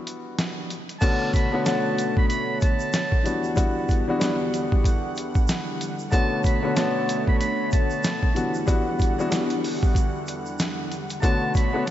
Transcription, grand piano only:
0.00 0.71 E3 medium
0.00 0.71 G3 medium
0.00 0.71 B3 medium
0.00 0.72 D4 medium
0.00 0.72 F#4 loud
1.01 1.48 D3 loud
1.01 1.48 A3 medium
1.01 1.48 B3 medium
1.01 1.49 C#4 medium
1.01 1.49 F#4 loud
1.52 1.64 D3 loud
1.52 1.64 A3 medium
1.52 1.65 B3 medium
1.52 1.66 C#4 medium
1.52 1.66 F#4 loud
1.65 3.15 D3 medium
1.65 3.15 A3 medium
1.65 3.15 B3 medium
1.65 3.16 C#4 medium
1.65 3.16 F#4 loud
3.24 3.53 E3 medium
3.24 3.54 G3 medium
3.24 3.55 B3 medium
3.24 3.55 D4 medium
3.24 3.56 F#4 medium
3.55 4.02 E3 medium
3.55 4.03 G3 medium
3.55 4.03 B3 medium
3.55 4.03 D4 medium
3.55 4.04 F#4 loud
4.07 4.16 E3 loud
4.07 4.17 G3 medium
4.07 4.18 B3 medium
4.07 4.18 D4 medium
4.07 4.19 F#4 loud
4.18 5.81 E3 medium
4.18 5.82 G3 medium
4.18 5.82 B3 medium
4.18 5.82 D4 medium
4.18 5.83 F#4 medium
6.12 6.58 D3 loud
6.12 6.59 A3 medium
6.12 6.59 B3 medium
6.12 6.59 C#4 medium
6.12 6.60 F#4 loud
6.63 6.74 D3 loud
6.63 6.75 A3 medium
6.63 6.76 B3 medium
6.63 6.76 C#4 medium
6.63 6.77 F#4 loud
6.76 8.25 D3 medium
6.76 8.26 A3 medium
6.76 8.26 B3 loud
6.76 8.26 C#4 medium
6.76 8.27 F#4 loud
8.34 8.64 E3 medium
8.34 8.65 G3 medium
8.34 8.65 B3 medium
8.34 8.66 D4 medium
8.34 8.66 F#4 medium
8.66 9.13 E3 medium
8.66 9.14 G3 medium
8.66 9.14 B3 medium
8.66 9.14 D4 medium
8.66 9.14 F#4 loud
9.18 9.27 E3 loud
9.18 9.28 G3 medium
9.18 9.29 B3 medium
9.18 9.29 D4 medium
9.18 9.30 F#4 loud
9.29 10.92 E3 medium
9.29 10.92 G3 medium
9.29 10.93 B3 medium
9.29 10.93 D4 medium
9.29 10.93 F#4 loud
11.22 11.69 D3 loud
11.22 11.69 A3 medium
11.22 11.70 B3 medium
11.22 11.70 C#4 medium
11.22 11.70 F#4 loud
11.73 11.85 D3 loud
11.73 11.86 A3 medium
11.73 11.86 B3 medium
11.73 11.87 C#4 medium
11.73 11.88 F#4 loud
11.87 11.91 D3 medium
11.87 11.91 A3 medium

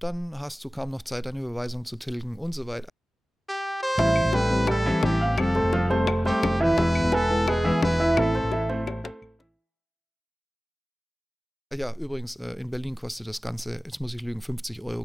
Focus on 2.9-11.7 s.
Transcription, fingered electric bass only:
3.98 4.23 A1 medium
4.24 4.91 A1 medium
5.02 5.36 A1 medium
5.37 5.62 F1 medium
5.63 6.30 F1 medium
6.43 6.76 F1 medium
6.77 7.02 E1 medium
7.03 7.70 E1 medium
7.82 8.15 E1 medium
8.17 8.42 A1 medium
8.43 9.09 A1 medium
9.21 9.54 A1 medium

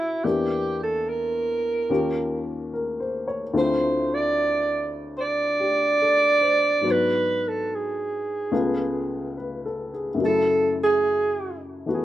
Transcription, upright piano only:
0.00 0.24 A2 soft
0.00 0.23 E3 soft
0.00 0.24 F#3 soft
0.00 0.24 A3 soft
0.00 0.25 B3 soft
0.00 0.25 C#4 soft
0.00 0.25 F#4 soft
0.00 0.25 G#4 soft
0.24 1.90 E2 soft
0.24 1.90 E3 soft
0.24 1.90 A#3 soft
0.24 1.90 D4 soft
0.24 1.89 G4 soft
1.90 3.55 D#2 soft
1.90 3.55 D#3 soft
1.90 3.55 C#4 soft
1.90 3.53 F4 soft
1.90 3.55 G4 soft
2.73 3.26 A#4 soft
3.00 3.43 C5 soft
3.28 3.70 C#5 soft
3.54 6.84 D2 soft
3.54 6.84 D3 soft
3.54 6.85 C4 soft
3.54 6.85 E4 soft
3.54 6.85 F4 soft
5.60 6.18 G4 soft
6.02 6.68 A4 soft
6.41 7.01 C5 soft
6.81 8.50 G#2 soft
6.81 8.51 F#3 soft
6.81 8.51 B3 soft
6.81 8.52 D4 soft
6.87 8.53 F#4 soft
8.52 10.20 C#2 soft
8.52 10.16 C#3 soft
8.52 10.20 A3 soft
8.52 10.20 B3 soft
8.52 10.20 F4 soft
9.37 9.91 B4 soft
9.66 10.09 A4 soft
9.94 10.37 G#4 soft
10.15 12.04 F#2 soft
10.15 12.04 C#3 soft
10.20 12.04 F#3 soft
10.20 11.85 A3 soft
10.26 12.04 E4 soft
11.86 12.04 E3 soft
11.86 12.04 A3 soft
11.86 12.04 B3 soft
11.86 12.04 F#4 soft

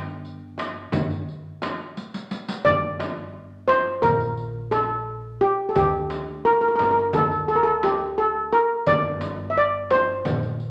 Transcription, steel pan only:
0.00 1.93 G5 loud
2.65 3.72 D5 loud
3.68 4.04 C5 medium
4.02 4.68 A#4 medium
4.71 5.43 A4 medium
5.41 5.70 G4 medium
5.69 5.76 A4 medium
5.76 6.47 G4 medium
6.45 6.52 A#4 medium
6.53 6.60 A#4 medium
6.61 6.67 A#4 medium
6.68 6.74 A#4 medium
6.76 6.82 A#4 medium
6.83 6.90 A#4 medium
6.91 6.98 A#4 medium
6.99 7.06 A#4 medium
7.14 7.47 A4 medium
7.48 7.56 A4 medium
7.56 7.63 A#4 medium
7.63 7.84 A4 medium
7.84 8.19 G4 medium
8.18 8.54 A4 medium
8.53 8.88 A#4 medium
8.87 9.51 D5 medium
9.50 9.57 E5 medium
9.58 9.93 D5 medium
9.91 10.70 C5 medium

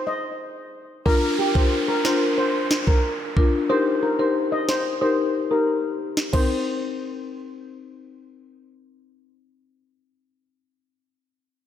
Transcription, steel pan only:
0.07 0.19 D#5 medium
1.06 1.18 A#4 loud
1.39 1.51 G4 medium
1.55 1.67 C5 medium
1.88 2.00 A#4 medium
2.05 2.17 C5 medium
2.38 2.50 C5 medium
2.87 2.99 A#4 medium
3.70 3.81 C5 medium
4.03 4.14 A#4 medium
4.19 4.31 C5 medium
4.52 4.64 D#5 medium
4.69 4.80 C5 medium
5.02 5.13 C5 medium
5.51 5.63 A#4 medium
6.33 8.27 C5 medium

